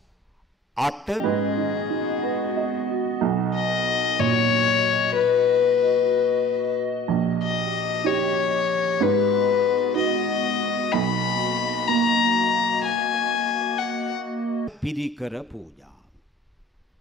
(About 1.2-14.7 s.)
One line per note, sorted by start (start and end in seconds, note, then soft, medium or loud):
1.20 3.18 G#2 medium
1.20 2.19 B4 medium
1.20 3.17 D#5 medium
1.24 3.22 B3 medium
1.24 3.21 F#4 medium
1.24 2.73 G#4 medium
1.57 2.10 D#3 soft
1.90 2.43 D#4 soft
2.23 2.76 B4 soft
2.57 3.09 D#5 soft
2.90 3.22 F#4 soft
3.21 5.12 B1 medium
3.21 7.05 F#4 medium
3.21 8.97 D#5 medium
3.55 4.21 D#5 medium
4.19 7.09 A#2 medium
4.19 5.14 C#5 loud
5.15 6.73 B4 medium
7.08 8.96 A#1 medium
7.08 9.01 G4 medium
7.43 8.07 D#5 medium
8.04 8.96 D#4 medium
8.04 8.97 G4 medium
8.04 9.03 C#5 medium
9.00 10.89 G#2 medium
9.00 10.92 B3 medium
9.00 14.68 F#4 medium
9.00 9.96 B4 loud
9.00 14.68 D#5 medium
9.95 10.89 D#4 medium
9.95 10.89 F#4 medium
9.95 10.94 D#5 medium
10.92 12.79 B1 medium
10.92 14.68 A#3 medium
10.92 11.90 B5 loud
11.88 14.68 A#3 medium
11.88 12.83 A#5 loud
12.84 13.79 G#5 loud
13.78 14.10 F#5 medium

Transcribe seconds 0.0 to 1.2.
අට